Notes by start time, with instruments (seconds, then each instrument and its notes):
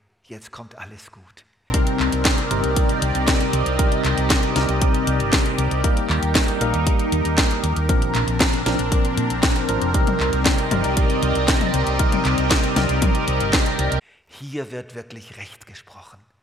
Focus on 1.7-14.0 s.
Already playing: analog synth pad C4 A#4
1.74 tine electric piano C3 G3 C4 D#4 A#4, analog synth pad G4 D5 D#5, kick, closed hi-hat
1.87 closed hi-hat
2.00 fingered electric bass C2, clap
2.12 fingered electric bass C2, closed hi-hat
2.25 kick, snare, clap, closed hi-hat
2.38 closed hi-hat
2.51 fingered electric bass G1, tine electric piano C3 G3 C4 D#4 A#4, closed hi-hat
2.64 fingered electric bass C2, closed hi-hat
2.76 kick, closed hi-hat
2.89 closed hi-hat
3.02 fingered electric bass C2, closed hi-hat
3.15 fingered electric bass C2, closed hi-hat
3.28 kick, snare, clap, closed hi-hat
3.41 closed hi-hat
3.53 fingered electric bass C2, closed hi-hat
3.66 fingered electric bass C2, closed hi-hat
3.79 tine electric piano C3 G3 C4 D#4 A#4, kick, closed hi-hat
3.92 closed hi-hat
4.05 fingered electric bass C2, clap, closed hi-hat
4.17 fingered electric bass C2, closed hi-hat
4.30 kick, snare, clap, closed hi-hat
4.43 closed hi-hat
4.56 fingered electric bass C2, tine electric piano C3 G3 C4 D#4 A#4, snare, closed hi-hat
4.69 fingered electric bass C2, closed hi-hat
4.82 kick, closed hi-hat
4.94 closed hi-hat
5.07 fingered electric bass C2, closed hi-hat
5.20 fingered electric bass G1, closed hi-hat
5.33 kick, snare, clap, closed hi-hat
5.46 closed hi-hat
5.58 fingered electric bass C2, closed hi-hat
5.71 fingered electric bass C2, closed hi-hat
5.84 tine electric piano G3 A#3 D#4 A#4, analog synth pad D#4 A#4, kick, closed hi-hat
5.97 closed hi-hat
6.10 fingered electric bass D#2, clap
6.22 fingered electric bass D#2, closed hi-hat
6.35 kick, snare, clap, closed hi-hat
6.48 closed hi-hat
6.61 fingered electric bass A#1, tine electric piano G3 A#3 D#4 A#4, closed hi-hat
6.74 fingered electric bass D#2, closed hi-hat
6.87 kick, closed hi-hat
6.99 closed hi-hat
7.12 fingered electric bass D#2, closed hi-hat
7.25 fingered electric bass D#2, closed hi-hat
7.38 kick, snare, clap, closed hi-hat
7.51 closed hi-hat
7.64 fingered electric bass D#2, closed hi-hat
7.76 fingered electric bass D#2, closed hi-hat
7.89 tine electric piano A#2 F3 C4 D4 A#4, analog synth pad C4 D4, kick, closed hi-hat
8.02 closed hi-hat
8.15 fingered electric bass A#1, clap, closed hi-hat
8.28 fingered electric bass A#1, closed hi-hat
8.40 kick, snare, clap, closed hi-hat
8.53 closed hi-hat
8.66 fingered electric bass A#1, tine electric piano A#2 F3 C4 D4 A#4, snare, closed hi-hat
8.79 fingered electric bass A#1, closed hi-hat
8.92 kick, closed hi-hat
9.05 closed hi-hat
9.17 fingered electric bass A#2, closed hi-hat
9.30 fingered electric bass A#1, closed hi-hat
9.43 kick, snare, clap, closed hi-hat
9.56 closed hi-hat
9.69 fingered electric bass G#1, tine electric piano F3 C4 D4 A#4, closed hi-hat
9.82 fingered electric bass F1, closed hi-hat
9.94 tine electric piano C3 G3 C4 D#4 A#4, analog synth pad G4 D5 D#5, kick, closed hi-hat
10.07 closed hi-hat, high tom
10.20 fingered electric bass C2, clap
10.33 fingered electric bass C2, closed hi-hat
10.46 kick, snare, clap, closed hi-hat
10.58 closed hi-hat
10.71 fingered electric bass G1, tine electric piano C3 G3 C4 D#4 A#4, closed hi-hat, high tom
10.84 fingered electric bass C2, closed hi-hat
10.97 kick, closed hi-hat
11.10 closed hi-hat
11.23 fingered electric bass C2, closed hi-hat
11.35 fingered electric bass C2, closed hi-hat
11.48 kick, snare, clap, closed hi-hat
11.61 closed hi-hat, high tom
11.74 fingered electric bass C2, closed hi-hat
11.87 fingered electric bass C2, closed hi-hat
11.99 tine electric piano C3 G3 C4 D#4 A#4, kick, closed hi-hat
12.12 closed hi-hat, high tom
12.25 fingered electric bass C2, clap, closed hi-hat
12.38 fingered electric bass C2, closed hi-hat
12.51 kick, snare, clap, closed hi-hat
12.64 closed hi-hat
12.76 fingered electric bass C2, tine electric piano C3 G3 C4 D#4 A#4, snare, closed hi-hat, high tom
12.89 fingered electric bass C2, closed hi-hat
13.02 kick, closed hi-hat, high tom
13.15 closed hi-hat
13.28 fingered electric bass C2, closed hi-hat
13.40 fingered electric bass G1, closed hi-hat
13.53 kick, snare, clap, closed hi-hat
13.66 closed hi-hat
13.79 fingered electric bass C2, closed hi-hat
13.92 fingered electric bass C2, closed hi-hat